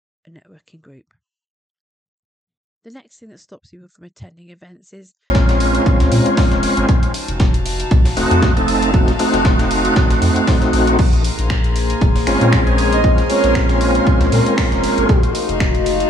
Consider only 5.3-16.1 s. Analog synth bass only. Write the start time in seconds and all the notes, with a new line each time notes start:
Already playing: A#1
6.01 C#2
6.12 A#2
6.52 F1
6.77 G#1
7.29 F1
7.91 C2
8.17 D#1
8.31 F2
8.57 F1
9.34 F1
10.11 A1
10.22 F2
10.73 A#1
11.39 A#1
12.02 F1
12.27 G#1
12.41 A#2
12.67 A#1
13.44 A#1
14.21 C#2
14.32 A#2
14.72 F1
14.98 G#1
15.49 F1